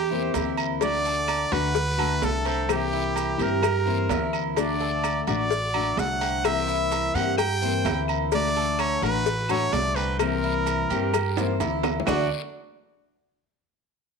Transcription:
Already playing: E2 G4
0.11 E3 A#3 C4 E4 C5
0.34 D2 E3 A#3 C4 E4, cowbell, low timbale, low agogo, short guiro, maracas
0.57 low agogo, short guiro, claves, maracas
0.81 D3 A3 D4 F#4 D5, cowbell, low agogo, long guiro, maracas
1.05 A4, maracas
1.28 cowbell, low timbale, low agogo, short guiro, claves, maracas
1.52 D2 A3 D4 F#4 B4, cowbell, low agogo, short guiro, maracas
1.75 muted nylon-string guitar stroke, cowbell, long guiro, maracas
1.98 A3 D4 F#4 A4, low agogo, claves
2.22 C2 D3 A3 D4 F#4 A4, cowbell, low timbale, short guiro, maracas
2.45 C4 A4, cowbell, low agogo, short guiro, maracas
2.68 C3 E3 A#3 C4 E4 G4, cowbell, low agogo, long guiro, claves, maracas
2.93 E4
3.16 cowbell, low timbale, low agogo, short guiro, maracas
3.38 G2 E3 A#3 C4 E4 G4, low agogo, short guiro, maracas
3.42 A#4
3.62 muted nylon-string guitar stroke, cowbell, low agogo, long guiro, claves, maracas
3.86 E3 A#3 C4 E4 C5
4.09 D2 E3 A#3 C4 E4, cowbell, low timbale, low agogo, short guiro, maracas
4.33 low agogo, short guiro, claves, maracas
4.56 D3 A3 D4 F#4 D5, cowbell, low agogo, long guiro, maracas
4.80 A4
5.04 cowbell, low timbale, low agogo, short guiro, claves, maracas
5.27 A1 A3 D4 F#4 D5, cowbell, low agogo, short guiro, maracas
5.51 muted nylon-string guitar stroke, cowbell, long guiro, maracas
5.74 A3 D4 F#4 A4, low agogo, claves
5.97 C2 D3 A3 D4 F#4 F#5, cowbell, low timbale, short guiro, maracas
6.21 C4, cowbell, low agogo, short guiro, maracas
6.44 C3 E3 A#3 C4 E4 E5, cowbell, low agogo, long guiro, claves, maracas
6.68 E4, maracas
6.92 cowbell, low timbale, low agogo, short guiro, maracas
7.15 G2 E3 A#3 C4 E4 G4 F#5, low agogo, short guiro, maracas
7.38 G5, muted nylon-string guitar stroke, cowbell, low agogo, long guiro, claves, maracas
7.62 E3 A#3 C4 E4 C5, maracas
7.85 D2 E3 A#3 C4 E4, cowbell, low timbale, low agogo, short guiro, maracas
8.08 low agogo, short guiro, claves, maracas
8.32 D3 A3 D4 F#4 D5, cowbell, low agogo, long guiro, maracas
8.57 A4
8.79 C#5, cowbell, low timbale, low agogo, short guiro, claves, maracas
9.02 A1 A3 D4 F#4 B4, cowbell, low agogo, short guiro, maracas
9.26 muted nylon-string guitar stroke, cowbell, long guiro, maracas
9.49 A3 D4 F#4 A4 C#5, low agogo, claves, maracas
9.72 C2 D3 A3 D4 F#4 D5, cowbell, low timbale, short guiro, maracas
9.95 C4 B4, cowbell, low agogo, short guiro, maracas
10.19 C3 E3 A#3 C4 E4 A#4, cowbell, low agogo, long guiro, claves, maracas
10.44 E4
10.66 cowbell, low timbale, low agogo, short guiro, maracas
10.90 G2 E3 A#3 C4 E4 G4, low agogo, short guiro, maracas
11.14 muted nylon-string guitar stroke, cowbell, low agogo, long guiro, claves, maracas
11.37 E3 A#3 C4 E4 C5, high timbale, maracas
11.60 D2 E3 A#3 C4 E4, cowbell, high timbale, low agogo, short guiro, maracas
11.83 high bongo, low timbale, low agogo, short guiro, claves, maracas
12.00 low bongo
12.06 D2 D3 A3 D4 F#4 A4 D5, low bongo, low timbale, long guiro, claves, maracas

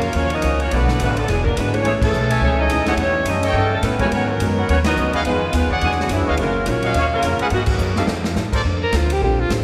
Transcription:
Already playing: F2 C#3 F#3 A#3 C#4 F4 A#4 C#5 F5
0.02 ride
0.13 D#2 F#2 F3 A#3 C#4 F4 F#4 C#5, ride
0.17 C#4
0.30 F3 A#3 C#4 D#4 F#4 A#4 D#5, ride
0.42 C#2 F#2 F3 A#3 C#4, hi-hat pedal, ride
0.60 F3 A#3 C#4 F4 F#4 C#5, ride
0.71 B1 B2 D3 F#3 A3 B3 D4 F#4 A4 B4 D5 F#5, ride
0.76 D4
0.88 snare
0.99 A1 B2 D3 F#3 A3 B3 D4 F#4 B4, hi-hat pedal, ride
1.17 D3 F#3 A3 B3 D4 A4, ride
1.28 E1 B2 D3 E3 F#3 G#3 B3 D4 G#4, snare, ride
1.33 F#4
1.44 F#3 A#3 B3 D4 A#4, kick
1.57 G#1 D3 E3 G#3 B3 D4 F#4 B4, hi-hat pedal, ride
1.73 A3 A#3 C#4 D4 E4 F#4 G#4 C#5, ride
1.83 A1 A2 E3 G#3 A3 C#4 E4 G#4 C#5, ride
1.88 C#4 E4
2.01 C#3 E3 A3 C#4 G#4 A4, kick, crash
2.12 B1 A2 G#3 C#4 E4, hi-hat pedal
2.30 A4 C#5 E5 G#5, ride
2.41 C#2 A2 E3 G#3 A3 C#4 E4 G#4 C#5
2.58 E3 G#3 C#4 D#4 G#4 A4 D#5
2.70 D#2 A2 G#3 C#4 E4, hi-hat pedal, ride
2.86 E3 G#3 A3 C#4 D#4 E4 G4 G#4 A4 C#5 D#5 F#5, snare, ride
2.96 E2 A2 E3 G3 A3 C#4 D#4 E4 G4, ride
3.01 C#5
3.25 F#2 A2 E3 G3 C#4 D#4 G4 A4 D#5, hi-hat pedal, ride
3.29 C#4
3.42 E3 G3 A3 C#4 E4 G4 A4 C#5 D#5 G5, ride
3.52 G2 A2 C#3 E3 A3
3.57 G3 C#4 D#4 E4 A4
3.70 C#3 E3 G3 A3 C#4 E4 A4
3.83 A2 G3 B3 C#4 D#4 E4 B4, snare, hi-hat pedal, ride
3.99 E3 G3 G#3 A3 B3 C#4 E4 F#4 G4 A#4 B4 C#5 G#5, kick, ride
4.12 G#2 D#3 F#3 B3 C#4 F#4 A#4 C#5, ride
4.16 C#4
4.29 D#3 F#3 B3 D#4 A#4
4.40 F#2 G#2 F#3 G#3 B3 C#4 F#4 A#4, hi-hat pedal, ride
4.57 A#4 B4 C#5 F#5
4.68 D#2 G#2 D#3 F#3 B3 C#4 F#4 A#4 C#5, ride
4.84 F#3 B3 D#4 F#4 A#4 D#5, snare, ride
4.97 C#2 G#2 F#3 B3 C#4, hi-hat pedal
5.13 D#3 F#3 B3 C#4 F#4 G#4 A#4 B4 C#5 D#5 F5, muted upright bass stroke, ride
5.25 F2 D#3 F3 G#3 B3 D#4 F4 G#4 B4, ride
5.53 D#2 D#3 F3 G#3 B3 D#4 G#4, hi-hat pedal, ride
5.57 F4 B4
5.70 G#4 C#5 D5 F#5, kick
5.81 E2 B2 D3 E3 F#3 G#3 B3 D4 G#4 C#5, ride
5.92 snare
5.99 B2 D3 F#3 G#3 B3 F#4, snare
6.09 F#2 G#2 B2 E3 F#3 G#3 B3 C#4 D4 E4 G#4 C#5, hi-hat pedal, ride
6.20 E2
6.26 D2 D3 G#3 B3 D4 F#4 B4 C#5 D#5 F5
6.37 F#1 C#3 D#3 F#3 A#3 C#4 F4 A#4, ride
6.66 A#1 D#3 F#3 A#3 C#4 D#4 F4 F#4 A#4 C#5, hi-hat pedal, ride
6.82 F#4 C#5 D#5 F5, ride
6.94 D#2 D#3 F#3 A#3 C#4 F4 C#5, ride
6.98 F#4
7.14 C#3 F#3 A#3 C#4 F4 A#4
7.22 F2 D#3 F#3 C#4 F4, hi-hat pedal, ride
7.39 F3 G#3 A#3 C#4 G#4 A#4 B4 F#5, muted upright bass stroke, ride
7.50 G#2 B2 D#3 G#3 A#3 B3 F#4 A#4, ride
7.54 D#3 F#3 B3
7.66 B2, kick, crash
7.70 D#3 F#3 A#3 B3 F#4
7.79 F#2 G#3 B3 F#4 A#4, hi-hat pedal
7.96 G3 C4 D#4 F4 G4 A4 D#5 F5, snare
8.07 F2 F3 D#4 G4, snare
8.11 A4
8.24 snare
8.36 A2 F3 D#4 G4 A4, snare, hi-hat pedal
8.53 A4 A#4 C5 D5, kick, crash
8.64 F2 A#3 D4 A4 C5
8.83 A#4
8.92 D2 A#3 D4 A4 C5, snare, hi-hat pedal, ride
8.96 F4
9.10 G4, ride
9.21 A#1 A#3 C4 D4 F4 G4 A4 A#4 C5
9.40 F4
9.49 A1 A#3 D4 A4 C5, snare, hi-hat pedal, ride

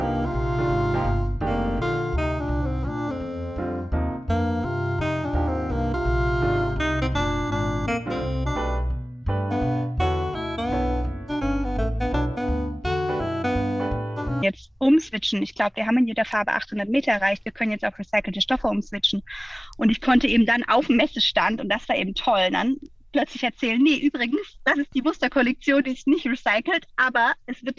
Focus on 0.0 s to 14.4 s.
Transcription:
Already playing: C2
0.00 G2 F3 A#3 D#4 G4
0.24 C3 F4
0.33 A#1
0.58 D#3 G#3 D4 F4
0.69 G#1
0.94 F3 A#3 D#4 G4
1.04 G1
1.41 F1 D#3 G#3 D4 G4
1.45 F2 A#3
1.77 A#1 D3
1.82 F4
2.13 D2 C3
2.18 D#4
2.39 A#2 D4
2.48 C2
2.62 G#2 C4
2.80 G#2 C#4
2.85 D2 A#2 D4
3.08 F2 C4
3.20 E2
3.56 F2 D3 G3 C4 F4
3.92 D#2 C3 F3 A#3 D#4
4.15 muted upright bass stroke
4.26 F2 G2
4.30 A#3
4.63 G2 C3 F4
4.98 F2 C3 D#4
5.23 A#2 D4
5.33 D#2 F3 A#3 D#4 G4
5.47 G#2 C4
5.70 C2 G2 A#3
5.94 C3 F4
6.05 A#1
6.41 G#1 D#3 G#3 D4 F4
6.76 C2 C3 D#4
7.01 G#2 C4
7.12 F1 A#2 D4
7.47 G#1 A#2
7.52 D4
7.84 A#1 F2 A#3
8.06 F2 D3 G3 C4 F4
8.11 C4
8.19 C2
8.45 B2 D4
8.55 B1 A3 D4 G4 B4
8.90 B2
9.26 G2 A3 D4 G4 B4
9.49 G2 B3
9.61 B2
9.97 E2 D3 B3 E4 F#4
10.01 A4 C#5
10.33 D2 B2 E4
10.56 G2 B3
10.69 B1 B3 E4 A4
10.73 C#5
11.05 F#1
11.29 B2 D4, muted upright bass stroke
11.41 G1 G2 C#4
11.65 G2 B3
11.76 A1 F#2 A3
12.00 G2 B3
12.12 B1 B2 B3 D4 E4 A4 C#5
12.36 G2 B3, muted upright bass stroke
12.48 D2
12.84 E2 D3 F#4
13.08 A3 D4 G4 B4
13.20 F#2 B2 E4
13.43 G2 B3
13.55 G2
13.79 A3 D4 G4 B4
13.91 A2
14.15 B2 D4
14.27 G2 B2 C#4

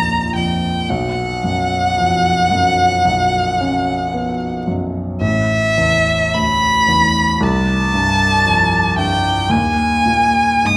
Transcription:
Already playing: A#1 D#2 F2 A#5
0.36 F2 G5
0.89 B1 F#5
1.44 F#2
1.98 F2
2.51 F#2
3.05 B1
3.61 C#4
4.14 B3
4.67 F#2
5.21 A1 E5
5.77 E2
6.34 D2 B5
6.88 E2
7.41 C2 A5
7.94 G2
8.45 F2
8.97 G2 G5
9.49 D#2 G#5
10.06 A#2
10.65 G#2 D#6

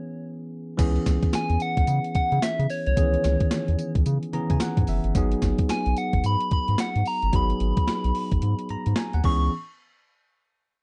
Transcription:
Already playing: E3 B3 C#4 G#4 C#5
0.77 C#2 E3 B3 C#4 G#4, kick, closed hi-hat, crash, tambourine
0.96 closed hi-hat
1.06 C#2, kick, snare, closed hi-hat, tambourine
1.23 kick, closed hi-hat
1.33 G#5, snare, closed hi-hat, tambourine
1.50 E2, closed hi-hat
1.60 F#5, closed hi-hat, tambourine
1.77 C#2, kick, closed hi-hat
1.87 C#3, closed hi-hat, tambourine
2.04 closed hi-hat
2.15 C#3 F#5, kick, closed hi-hat
2.32 C#3, closed hi-hat
2.42 E5, snare, closed hi-hat, tambourine
2.59 C#3, closed hi-hat
2.70 C#5, open hi-hat, tambourine
2.86 C2 C#5, closed hi-hat
2.96 C#2 D#3 B3 C#4 G#4, kick, closed hi-hat, tambourine
3.02 E3
3.14 closed hi-hat
3.24 C#2, snare, closed hi-hat, tambourine
3.40 kick, closed hi-hat
3.51 snare, closed hi-hat, tambourine
3.68 E2, closed hi-hat
3.79 closed hi-hat, tambourine
3.95 C#2, kick, closed hi-hat
4.06 C#3, closed hi-hat, tambourine
4.23 closed hi-hat
4.33 C#3 E3 B3 C#4 G#4 A#5, closed hi-hat
4.50 C#3 G#5, kick, closed hi-hat
4.60 F#5, snare, closed hi-hat, tambourine
4.77 G#2, kick, closed hi-hat
4.87 F#1 E5, open hi-hat, tambourine
5.04 G1, closed hi-hat
5.15 G#1 F#3 B3 D#4 G#4, kick, closed hi-hat, tambourine
5.32 closed hi-hat
5.42 G#1, kick, snare, closed hi-hat, tambourine
5.58 kick, closed hi-hat
5.69 G#5, snare, closed hi-hat, tambourine
5.86 B1, closed hi-hat
5.96 F#5, closed hi-hat, tambourine
6.13 G#1, kick, closed hi-hat
6.24 G#2 B5, closed hi-hat, tambourine
6.40 closed hi-hat
6.51 G#2 B5, kick, closed hi-hat
6.68 G#2, closed hi-hat
6.78 F#5, snare, closed hi-hat, tambourine
6.96 G#2, closed hi-hat
7.05 A#5, open hi-hat, tambourine
7.22 G1, closed hi-hat
7.32 G#1 F#3 B3 D#4 G#4 B5, kick, closed hi-hat
7.50 closed hi-hat
7.60 G#1, closed hi-hat
7.77 kick, closed hi-hat
7.87 snare, closed hi-hat
8.04 B1, closed hi-hat
8.15 open hi-hat
8.31 G#1, kick, closed hi-hat
8.42 G#2, closed hi-hat
8.59 closed hi-hat
8.69 G#2 A#5, closed hi-hat
8.86 G#2, closed hi-hat
8.96 G#5, snare, closed hi-hat
9.13 D#2 F#5, closed hi-hat
9.24 C#2 E3 B3 C#4 G#4 C#6, kick, crash

